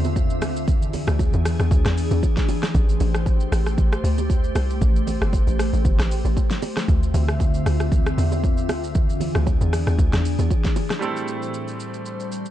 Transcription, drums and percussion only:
0.04 low bongo, shaker
0.16 kick, high bongo, shaker
0.30 shaker
0.42 cross-stick, open hi-hat, high bongo, low bongo, shaker
0.56 shaker
0.68 kick, low conga, shaker
0.82 shaker
0.93 open hi-hat, low bongo, low conga, shaker
1.07 cross-stick, low bongo, shaker
1.19 kick, high bongo, shaker
1.33 shaker
1.45 cross-stick, open hi-hat, shaker
1.60 cross-stick, shaker
1.71 kick, low conga, shaker
1.86 cross-stick, snare, shaker
1.98 open hi-hat, shaker
2.11 low bongo, shaker
2.23 kick, high bongo, shaker
2.37 kick, snare, shaker
2.49 open hi-hat, high bongo, low bongo, shaker
2.63 cross-stick, snare, shaker
2.75 kick, low conga, shaker
2.89 shaker
3.00 open hi-hat, low bongo, low conga, shaker
3.14 cross-stick, shaker
3.26 kick, high bongo, shaker
3.40 shaker
3.52 cross-stick, open hi-hat, shaker
3.66 cross-stick, shaker
3.78 kick, low conga, shaker
3.92 cross-stick, shaker
4.05 open hi-hat, shaker
4.18 low bongo, shaker
4.30 kick, high bongo, shaker
4.44 shaker
4.55 cross-stick, open hi-hat, high bongo, low bongo, shaker
4.70 shaker
4.81 kick, low conga, shaker
4.96 shaker
5.07 open hi-hat, low bongo, low conga, shaker
5.22 cross-stick, shaker
5.33 kick, high bongo, shaker
5.47 shaker
5.59 cross-stick, open hi-hat, shaker
5.73 shaker
5.85 kick, low conga, shaker
5.99 cross-stick, snare, shaker
6.11 open hi-hat, shaker
6.25 low bongo, shaker
6.37 kick, high bongo, shaker
6.51 snare, shaker
6.62 open hi-hat, high bongo, low bongo, shaker
6.77 cross-stick, snare, shaker
6.88 kick, low conga, shaker
7.03 shaker
7.14 open hi-hat, low bongo, low conga, shaker
7.28 cross-stick, shaker
7.40 kick, high bongo, shaker
7.54 shaker
7.66 cross-stick, open hi-hat, shaker
7.80 cross-stick, shaker
7.92 kick, low conga, shaker
8.06 cross-stick, shaker
8.18 open hi-hat, shaker
8.32 low bongo, shaker
8.44 kick, high bongo, shaker
8.58 shaker
8.69 cross-stick, open hi-hat, high bongo, low bongo, shaker
8.84 shaker
8.95 kick, low conga, shaker
9.09 shaker
9.20 open hi-hat, high bongo, low bongo, low conga, shaker
9.35 cross-stick, shaker
9.46 kick, high bongo, shaker
9.61 shaker
9.73 cross-stick, open hi-hat, shaker
9.87 cross-stick, shaker
9.99 kick, low conga, shaker
10.13 cross-stick, snare, shaker
10.25 open hi-hat, shaker
10.39 low bongo, shaker
10.51 kick, high bongo, shaker
10.64 kick, snare, shaker
10.76 open hi-hat, high bongo, low bongo, shaker
10.90 cross-stick, snare, shaker
11.02 shaker
11.17 shaker
11.28 shaker
11.42 shaker
11.54 shaker
11.68 shaker
11.80 shaker
11.94 shaker
12.06 shaker
12.20 shaker
12.32 shaker
12.46 shaker

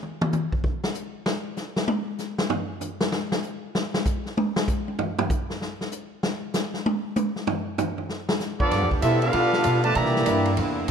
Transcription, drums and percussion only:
0.03 mid tom
0.21 mid tom
0.33 hi-hat pedal, mid tom
0.52 kick
0.64 kick
0.84 snare
0.95 hi-hat pedal
1.26 snare
1.57 snare, hi-hat pedal
1.76 snare
1.88 high tom
2.18 snare, hi-hat pedal
2.38 snare
2.50 floor tom
2.81 floor tom, hi-hat pedal
3.01 snare
3.12 snare
3.32 snare
3.43 hi-hat pedal
3.75 snare
3.94 snare
4.05 kick, hi-hat pedal
4.26 snare
4.37 high tom
4.56 snare
4.68 kick, hi-hat pedal
4.88 high tom
4.99 floor tom
5.19 floor tom
5.30 kick, hi-hat pedal
5.50 snare
5.61 snare
5.81 snare
5.92 hi-hat pedal
6.23 snare
6.54 snare, hi-hat pedal
6.74 snare
6.86 high tom
7.16 hi-hat pedal, high tom
7.36 snare
7.47 floor tom
7.78 floor tom, hi-hat pedal
7.98 floor tom
8.09 snare
8.29 snare
8.40 snare, hi-hat pedal
8.60 kick
8.71 kick, snare, ride
8.91 kick
9.02 kick, hi-hat pedal, ride
9.22 ride
9.33 kick, ride
9.53 snare
9.64 kick, hi-hat pedal, ride
9.84 ride
9.95 kick, ride
10.05 snare
10.16 snare
10.26 kick, hi-hat pedal, ride
10.45 ride
10.57 kick, ride

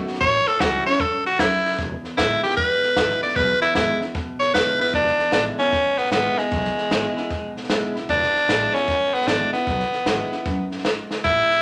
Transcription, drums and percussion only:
0.07 snare
0.14 snare
0.21 kick, snare
0.47 snare
0.60 kick, snare, hi-hat pedal
0.86 snare
0.93 snare
1.00 kick, snare
1.26 snare
1.39 kick, snare, hi-hat pedal
1.65 snare
1.72 snare
1.79 kick, snare
2.04 snare
2.18 kick, snare, hi-hat pedal
2.43 snare
2.50 snare
2.57 kick, snare
2.83 snare
2.96 kick, snare, hi-hat pedal
3.22 snare
3.29 snare
3.36 kick, snare
3.61 snare
3.75 kick, snare, hi-hat pedal
4.01 snare
4.15 kick, snare
4.41 snare
4.54 kick, snare, hi-hat pedal
4.80 snare
4.87 snare
4.94 kick, snare
5.06 snare
5.19 snare
5.32 snare, hi-hat pedal
5.59 snare
5.72 kick, snare
5.98 snare
6.05 snare
6.12 snare, hi-hat pedal
6.38 snare
6.52 kick, snare
6.65 snare
6.78 snare
6.91 snare, hi-hat pedal
7.17 snare
7.31 kick, snare
7.57 snare
7.64 snare
7.70 snare, hi-hat pedal
7.96 snare
8.09 kick, snare
8.23 snare
8.36 snare
8.49 snare, hi-hat pedal
8.75 snare
8.88 kick, snare
9.14 snare
9.21 snare
9.28 snare, hi-hat pedal
9.54 snare
9.67 kick, snare
9.80 snare
9.93 snare
10.06 snare, hi-hat pedal
10.32 snare
10.45 kick, snare
10.71 snare
10.78 snare
10.85 snare, hi-hat pedal
11.11 snare
11.24 kick, snare
11.50 snare

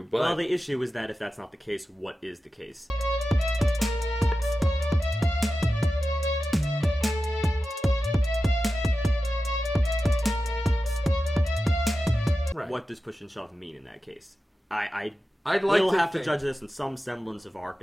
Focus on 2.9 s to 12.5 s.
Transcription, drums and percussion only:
3.01 closed hi-hat
3.21 closed hi-hat
3.31 kick
3.41 closed hi-hat
3.48 closed hi-hat
3.55 closed hi-hat
3.61 kick, closed hi-hat
3.68 closed hi-hat
3.75 closed hi-hat
3.81 snare, closed hi-hat
4.02 closed hi-hat
4.22 kick, closed hi-hat
4.32 cross-stick
4.42 closed hi-hat, open hi-hat
4.52 closed hi-hat
4.62 kick, closed hi-hat
4.82 closed hi-hat
4.92 kick
5.02 closed hi-hat
5.12 closed hi-hat
5.22 kick, closed hi-hat
5.42 snare, closed hi-hat
5.63 kick, closed hi-hat
5.83 kick, closed hi-hat
6.03 closed hi-hat
6.23 closed hi-hat
6.43 closed hi-hat
6.53 kick, snare
6.63 closed hi-hat
6.83 kick, closed hi-hat
7.03 snare, closed hi-hat
7.24 closed hi-hat
7.44 kick, closed hi-hat
7.64 closed hi-hat
7.71 closed hi-hat
7.77 closed hi-hat
7.84 kick, closed hi-hat
8.04 closed hi-hat
8.14 kick
8.24 closed hi-hat
8.34 closed hi-hat
8.44 kick, closed hi-hat
8.64 snare, closed hi-hat
8.85 kick, closed hi-hat
9.05 kick, closed hi-hat
9.25 closed hi-hat
9.45 closed hi-hat
9.65 closed hi-hat
9.75 kick
9.85 closed hi-hat
9.92 closed hi-hat
9.99 closed hi-hat
10.05 kick, closed hi-hat
10.12 closed hi-hat
10.19 closed hi-hat
10.26 snare, closed hi-hat
10.46 closed hi-hat
10.66 kick, closed hi-hat
10.86 closed hi-hat, open hi-hat
10.96 closed hi-hat
11.06 kick, closed hi-hat
11.27 closed hi-hat
11.36 kick
11.46 closed hi-hat
11.57 closed hi-hat
11.67 kick, closed hi-hat
11.87 snare, closed hi-hat
12.07 kick, closed hi-hat
12.27 kick, closed hi-hat
12.47 closed hi-hat

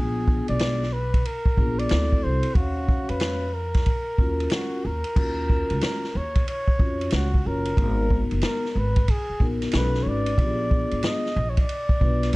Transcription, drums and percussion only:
0.28 kick
0.48 ride
0.59 snare, hi-hat pedal, ride
0.83 snare
1.14 kick, ride
1.25 ride
1.46 kick
1.57 kick
1.79 ride
1.89 snare, hi-hat pedal, ride
2.12 kick
2.43 ride
2.55 kick, ride
2.89 kick
3.09 ride
3.20 snare, hi-hat pedal, ride
3.74 kick, snare, ride
3.86 kick, ride
4.18 kick
4.40 ride
4.50 snare, hi-hat pedal, ride
5.04 ride
5.16 kick, crash
5.50 kick
5.70 ride
5.81 snare, hi-hat pedal, ride
6.04 snare
6.35 kick, ride
6.48 ride
6.68 kick
6.79 kick
7.01 ride
7.10 snare, hi-hat pedal, ride
7.34 kick
7.65 ride
7.77 kick, ride
8.10 kick
8.31 ride
8.41 snare, hi-hat pedal, ride
8.65 snare
8.96 kick, ride
9.08 kick, ride
9.40 kick
9.62 snare, ride
9.72 snare, hi-hat pedal, ride
9.94 snare
10.26 ride
10.38 kick, ride
10.71 kick
10.91 ride
11.03 snare, hi-hat pedal, ride
11.26 snare
11.57 kick, ride
11.69 ride
11.89 kick
12.01 kick
12.23 snare, ride

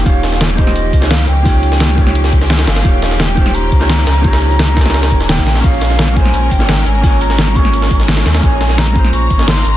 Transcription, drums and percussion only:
0.06 kick, closed hi-hat
0.23 snare, closed hi-hat
0.32 snare
0.41 snare, closed hi-hat
0.50 snare
0.58 kick, closed hi-hat
0.67 snare
0.76 closed hi-hat
0.93 kick, closed hi-hat
1.02 snare
1.11 snare, closed hi-hat
1.28 closed hi-hat
1.37 closed hi-hat
1.46 kick, closed hi-hat, open hi-hat
1.63 closed hi-hat
1.72 snare
1.80 snare, closed hi-hat
1.89 snare
1.98 kick, closed hi-hat
2.07 snare
2.15 closed hi-hat
2.24 snare
2.33 kick, closed hi-hat
2.41 snare
2.50 snare, closed hi-hat
2.59 snare, closed hi-hat
2.67 snare, closed hi-hat
2.76 snare, closed hi-hat
2.85 kick, closed hi-hat
3.02 snare, closed hi-hat
3.11 snare
3.20 snare, closed hi-hat
3.29 snare
3.37 kick, closed hi-hat
3.46 snare
3.55 closed hi-hat
3.72 kick, closed hi-hat
3.81 snare
3.90 snare, closed hi-hat
4.07 snare, closed hi-hat
4.16 closed hi-hat
4.24 kick, closed hi-hat
4.33 snare, closed hi-hat
4.42 closed hi-hat
4.51 closed hi-hat
4.59 snare, closed hi-hat
4.68 snare
4.77 kick, snare, closed hi-hat
4.81 snare, closed hi-hat
4.86 snare, closed hi-hat
4.90 snare, closed hi-hat
4.94 snare, closed hi-hat
5.03 snare, closed hi-hat
5.12 kick, closed hi-hat
5.21 snare, closed hi-hat
5.29 snare, closed hi-hat
5.38 kick
5.47 snare, closed hi-hat
5.55 snare, closed hi-hat
5.64 kick, closed hi-hat, crash
5.73 shaker
5.81 snare, closed hi-hat, shaker
5.90 snare, shaker
5.99 snare, closed hi-hat
6.08 snare
6.16 kick, closed hi-hat, shaker
6.25 snare
6.34 closed hi-hat
6.51 kick, closed hi-hat, shaker
6.60 snare
6.69 snare, closed hi-hat
6.86 closed hi-hat, shaker
6.95 closed hi-hat
7.04 kick, closed hi-hat, open hi-hat
7.13 shaker
7.21 closed hi-hat, shaker
7.30 snare, shaker
7.38 snare, closed hi-hat
7.47 snare
7.56 kick, closed hi-hat, shaker
7.65 snare
7.73 closed hi-hat
7.82 snare
7.91 kick, closed hi-hat, shaker
8.00 snare
8.08 snare, closed hi-hat
8.17 snare, closed hi-hat
8.26 snare, closed hi-hat, shaker
8.35 snare, closed hi-hat
8.43 kick, closed hi-hat
8.52 shaker
8.61 snare, closed hi-hat, shaker
8.69 snare, shaker
8.78 snare, closed hi-hat
8.87 snare
8.95 kick, closed hi-hat, shaker
9.04 snare
9.13 closed hi-hat
9.30 kick, closed hi-hat, shaker
9.39 snare
9.48 snare, closed hi-hat
9.65 closed hi-hat, shaker

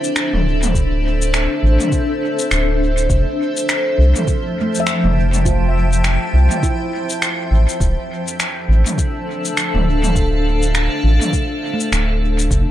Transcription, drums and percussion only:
0.04 cabasa
0.16 finger snap, cabasa
0.33 mid tom
0.63 mid tom, cabasa
0.74 kick, cabasa
1.22 cabasa
1.34 finger snap, cabasa
1.80 mid tom, cabasa
1.92 kick, cabasa
2.39 cabasa
2.51 finger snap, cabasa
2.98 cabasa
3.10 kick, cabasa
3.57 cabasa
3.69 finger snap, cabasa
4.16 mid tom, cabasa
4.27 kick, cabasa
4.75 cabasa
4.87 finger snap, cabasa
5.04 mid tom
5.34 mid tom, cabasa
5.45 kick, cabasa
5.93 cabasa
6.04 finger snap, cabasa
6.51 mid tom, cabasa
6.63 kick, cabasa
7.10 cabasa
7.22 finger snap, cabasa
7.69 cabasa
7.80 kick, cabasa
8.28 cabasa
8.40 finger snap, cabasa
8.87 mid tom, cabasa
8.98 kick, cabasa
9.45 cabasa
9.57 finger snap, cabasa
9.75 mid tom
10.04 mid tom, cabasa
10.15 kick, cabasa
10.63 cabasa
10.75 finger snap, cabasa
11.22 mid tom, cabasa
11.33 kick, cabasa
11.80 cabasa
11.93 finger snap, cabasa
12.39 cabasa
12.51 kick, cabasa

